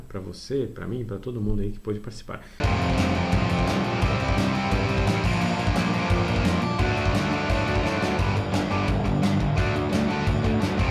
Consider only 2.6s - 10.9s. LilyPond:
<<
  \new Staff \with { instrumentName = "Distorted electric guitar" } { \clef bass \time 4/4 \key d \minor \tempo 4 = 173 <f, c f a c'>4. <f, c f a c'>2~ <f, c f a c'>8 | <c g c' e'>4. <c g c' e'>2 <bes, d f bes d'>8~ | <bes, d f bes d'>4 <bes, d f bes d'>2~ <bes, d f bes d'>8 r8 | <d f a d'>4. <d f a d'>2~ <d f a d'>8 |
<g, d g>8 <g, d>8 <g, d>8 <g, d g>8 <g, d>8 <g, d>8 <g, d>8 <g, d>8 | <d a d'>8 <d a>8 <d a>8 <d a d'>8 <d a>8 <d a>8 <d a>8 <f a c'>8 | }
  \new Staff \with { instrumentName = "Distorted electric guitar" } { \clef bass \time 4/4 \key d \minor <f, c f>4. <f, c f>4. <f, c f>4 | <c g c'>4. <c g c'>4. <c g c'>8 <bes, f bes>8~ | <bes, f bes>4 <bes, f bes>4. <bes, f bes>4 r8 | <d a d'>4. <d a d'>4. <d a d'>4 |
<g, d g>4. <g, d g>2~ <g, d g>8 | <d a d'>4. <d a d'>2 <f, c f>8 | }
  \new Staff \with { instrumentName = "Distorted electric guitar" } { \clef bass \time 4/4 \key d \minor <f, c f>2 <f, c f>2 | <c g c'>2 <c g c'>4. <bes, f bes>8~ | <bes, f bes>4. <bes, f bes>2 r8 | <d a d'>2 <d a d'>2 |
<g, d g>8 <g, d>8 <g, d>8 <g, d g>8 <g, d>8 <g, d>8 <g, d>8 <g, d>8 | <d a d'>8 <d a>8 <d a>8 <d a d'>8 <d a>8 <d a>8 <d a>8 <f, c f>8 | }
  \new Staff \with { instrumentName = "Picked electric bass" } { \clef bass \time 4/4 \key d \minor f,,8 f,,8 f,,4 c,8 f,,8 c,8 bes,,8 | c,8 c,8 c,4 g,8 c,8 a,,8 bes,,8 | bes,,8 bes,,8 bes,,4 f,8 bes,,8 f,8 bes,,8 | d,8 d,8 d,4 a,8 d,8 a,8 d,8 |
g,,4 g,,8 g,,8 g,,8 g,,8 g,,8 g,,8 | d,4 d,8 d,8 d,8 d,8 d,8 f,,8 | }
  \new DrumStaff \with { instrumentName = "Drums" } \drummode { \time 4/4 <cymc bd>8 cymc16 bd16 <cymc sn>8 cymc8 <cymc bd>8 cymc16 bd16 <cymc sn>8 cymc8 | <cymc bd>8 cymc16 bd16 <cymc sn>8 cymc8 <cymc bd>8 cymc16 bd16 <cymc sn>8 <cymc bd>8 | cymc8 cymc16 bd16 <cymc sn>8 cymc8 <cymc bd>8 cymc16 bd16 <cymc sn>8 cymc8 | <cymc bd>8 cymc16 bd16 <cymc sn>8 cymc8 <cymc bd>8 cymc16 bd16 sn8 sn8 |
<cymc bd>8 cymc8 <cymc sn>8 cymc8 <cymc bd>8 <cymc bd>8 <cymc sn>8 <cymc bd>8 | <cymc bd>8 cymc8 <cymc sn>8 cymc8 <cymc bd>8 <cymc bd>8 <cymc sn>8 <cymc bd>8 | }
>>